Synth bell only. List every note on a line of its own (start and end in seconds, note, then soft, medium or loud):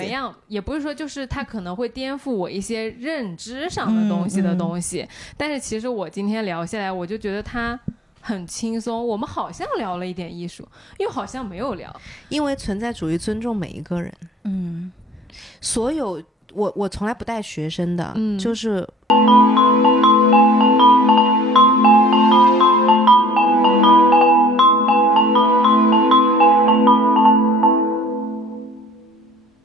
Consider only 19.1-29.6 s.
19.10 19.24 A5 medium
19.28 19.55 B5 medium
19.57 19.83 C6 medium
19.85 19.99 A5 medium
20.03 20.31 C6 loud
20.33 20.59 G#5 medium
20.61 20.76 A5 medium
20.79 21.07 B5 medium
21.09 21.16 A5 medium
21.18 21.32 A5 medium
21.56 21.83 C6 loud
21.85 22.11 G#5 medium
22.13 22.27 A5 medium
22.32 22.59 B5 medium
22.60 22.87 C6 medium
22.88 23.03 A5 medium
23.07 23.35 B5 loud
23.36 23.63 G#5 medium
23.64 23.79 A5 medium
23.83 24.11 B5 medium
24.12 24.19 G#5 medium
24.21 24.36 G#5 medium
24.59 24.86 C6 loud
24.88 25.15 G#5 medium
25.16 25.31 A5 medium
25.35 25.63 B5 medium
25.64 25.91 C6 medium
25.92 26.07 A5 medium
26.11 26.39 C6 loud
26.40 26.66 G#5 medium
26.68 26.83 A5 medium
26.87 27.14 B5 medium
27.16 27.23 A5 medium
27.25 27.40 A5 medium
27.63 27.81 A5 medium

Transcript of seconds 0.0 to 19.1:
样，也不是说就是他可能会颠覆我一些认知上的东西的东西，但是其实我今天聊下来，我就觉得它很轻松。我们好像聊了一点艺术，又好像没有聊。因为存在主义尊重每一个人，嗯所有我我从来不带学生的，嗯就是